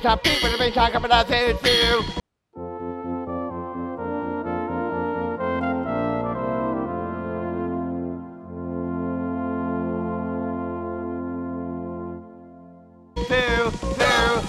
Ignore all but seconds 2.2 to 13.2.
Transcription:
2.56 tuba F2, french horn C4, flugelhorn F4, trumpet A4
2.80 tuba F2, french horn C4, flugelhorn F4
3.03 tuba F2, french horn C4, trombone C4, flugelhorn F4
3.27 tuba F2, french horn C4, flugelhorn F4, trumpet D5
3.50 tuba F2, french horn C4, flugelhorn F4, trumpet C5
3.74 tuba F2, french horn C4, flugelhorn F4
3.98 tuba F2, french horn A#3, trombone D4, flugelhorn D4, trumpet A#4
4.22 tuba F2, french horn A#3, flugelhorn D4
4.45 tuba F2, french horn A#3, flugelhorn D4, trombone F4, trumpet A4
4.68 tuba F2, french horn A#3, flugelhorn D4, trumpet A#4
4.91 tuba F2, french horn A#3, flugelhorn D4, trombone D4
5.15 tuba F2, french horn A#3, flugelhorn D4
5.38 tuba F2, french horn A3, trombone C4, flugelhorn C4, trumpet C5
5.61 trumpet F5
5.86 tuba A#1, french horn A#3, trombone D4, flugelhorn D4, trumpet E5
6.24 trumpet D5
6.34 tuba C2, french horn A#3, trombone E4, flugelhorn E4, trumpet C5
6.60 flugelhorn D4
6.74 trumpet G4
6.86 tuba F2, french horn A3, flugelhorn C4, trumpet F4, trombone F4
8.44 tuba F2, trombone F3, french horn A3, flugelhorn C4, trumpet F4

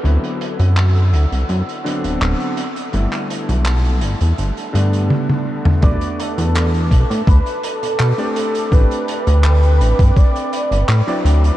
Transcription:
Already playing: ambient pad A4 F#5 E6
0.03 analog synth bass D2, electric grand piano D3 F#3 B3 C4 E4, closed hi-hat
0.24 closed hi-hat
0.41 closed hi-hat
0.59 analog synth bass F#2, closed hi-hat
0.77 clap, closed hi-hat
0.95 closed hi-hat
1.13 analog synth bass D2, closed hi-hat
1.32 analog synth bass C2, closed hi-hat
1.49 analog synth bass F#2, closed hi-hat
1.69 closed hi-hat
1.84 electric grand piano D3 F#3 B3 C4 D4, closed hi-hat
2.04 analog synth bass D1, closed hi-hat
2.21 analog synth bass D1, clap, closed hi-hat
2.40 closed hi-hat
2.57 ambient pad A5, closed hi-hat
2.76 closed hi-hat
2.92 analog synth bass G1, electric grand piano D3 G3 A3 B3 E4, closed hi-hat
3.12 clap, closed hi-hat
3.30 closed hi-hat
3.49 analog synth bass B1, closed hi-hat
3.65 clap, closed hi-hat
3.85 closed hi-hat
4.01 analog synth bass G1, closed hi-hat
4.21 analog synth bass E2, closed hi-hat
4.38 analog synth bass G1, closed hi-hat
4.57 closed hi-hat
4.73 analog synth bass G2, electric grand piano D3 G3 A3 B3 D4, closed hi-hat
4.93 closed hi-hat
5.10 high tom
5.29 high tom
5.65 mid tom
5.81 analog synth bass B1, electric grand piano A3 B3 D4 F#4 B4, ambient pad B4 A5 D6, soft synth lead D5, kick, closed hi-hat
6.01 closed hi-hat
6.19 soft synth lead A4, closed hi-hat
6.38 analog synth bass E2, closed hi-hat
6.55 clap, closed hi-hat
6.74 closed hi-hat
6.91 analog synth bass B1, kick, closed hi-hat
7.10 analog synth bass A2, closed hi-hat
7.27 analog synth bass D2, soft synth lead B4, kick, closed hi-hat
7.46 closed hi-hat
7.64 soft synth lead A4, closed hi-hat
7.83 analog synth bass B2, closed hi-hat
8.00 analog synth bass B2, clap, closed hi-hat
8.18 electric grand piano A3 C4 D4 G4 D5, closed hi-hat
8.36 ambient pad C4 G5 B5, soft synth lead A4, closed hi-hat
8.55 closed hi-hat
8.70 analog synth bass A1, electric grand piano A3 C4 D4 G4 B4, soft synth lead B4, kick, closed hi-hat
8.91 closed hi-hat
9.08 closed hi-hat
9.27 analog synth bass D2, closed hi-hat
9.44 clap, closed hi-hat
9.63 closed hi-hat
9.81 analog synth bass A1, closed hi-hat
9.99 analog synth bass G2, kick, closed hi-hat
10.17 soft synth lead D5, kick, closed hi-hat
10.36 closed hi-hat
10.53 closed hi-hat
10.71 analog synth bass G1, closed hi-hat
10.88 analog synth bass A2, clap, closed hi-hat
11.07 electric grand piano F#3 C4 D4 E4 D5, closed hi-hat
11.25 analog synth bass D2, ambient pad F#5 B5 E6, closed hi-hat
11.44 closed hi-hat

